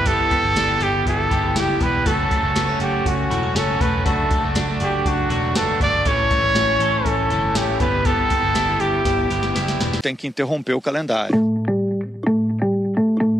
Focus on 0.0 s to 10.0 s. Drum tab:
HH |o-o-o-o-o-o-o-o-|o-o-o-o-o-o-o-o-|o-o-o-o-o-o-o-o-|o-o-o-o-o-o-o-o-|
SD |----o-------o---|----o-------o---|----o-------o---|----o-------o---|
BD |o-o-----o-o---o-|o-o-----o-----o-|o-o-----o-----o-|o-o-----o-----o-|

HH |o-o-o-o-o-o-o-o-|
SD |----o---o--ooooo|
BD |o-o-----o-------|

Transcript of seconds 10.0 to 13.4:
tem que interromper o calendário.